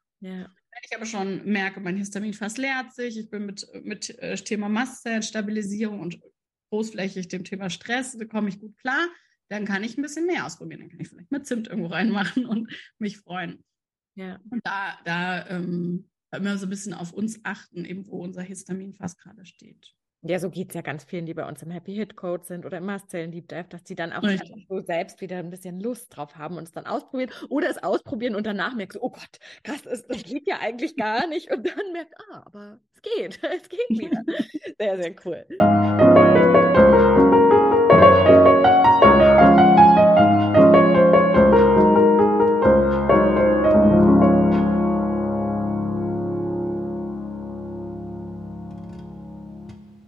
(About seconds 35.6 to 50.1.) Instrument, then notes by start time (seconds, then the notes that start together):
upright piano
35.60 G#2 F5
35.99 F3 B3 C#4 D#5
36.16 C#5
36.35 B4
36.54 C#5
36.74 C#2 C5
36.93 A#4
37.15 F#3 A#3 C#4
37.32 A#4
37.51 G#4
37.71 A#4
37.90 F#2 C#5
37.98 C5
38.02 C#5
38.26 F#3 A#3 C#4 D#5
38.46 C#5
38.64 F#5
38.84 A#5
39.02 C#2 C#5
39.20 D#5
39.38 F3 G#3 C#4 F5
39.58 F#5
39.77 G#5
39.97 D#5
40.17 G#2 F5
40.54 F3 G#3 C#4 D#5
40.74 C#5
40.94 C5
41.13 C#5
41.34 C#2 C5
41.52 A#4
41.76 F#3 G#3 D#4
41.96 A#4
42.19 G#4
42.40 A#4
42.62 C#2 C5
43.09 F#3 G#3 D#4 C#5
43.36 C5
43.64 D#5
43.74 C#2
43.83 G#2
43.91 F3
43.99 G#3
44.08 C#4
44.16 F4
44.22 C#5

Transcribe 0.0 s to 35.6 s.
Ja. Wenn ich aber schon merke, mein Histamin fast leert sich, ich bin mit, mit äh, Thema Mastzellenstabilisierung und großflächig dem Thema Stress, da komme ich gut klar, dann kann ich ein bisschen mehr ausprobieren. Dann kann ich vielleicht mit Zimt irgendwo reinmachen und mich freuen. Ja. Und da, da ähm, immer so ein bisschen auf uns achten, eben wo unser Histamin fast gerade steht. Ja, so geht's ja ganz vielen, die bei uns im Happy Hit Code sind oder im Mastellen Deep Dive, dass die dann auch so selbst wieder ein bisschen Lust drauf haben und es dann ausprobieren oder es ausprobieren und danach merken so, oh Gott, krass, das, das geht ja eigentlich gar nicht und dann merkt, ah, aber es geht, es geht wieder. sehr, sehr cool.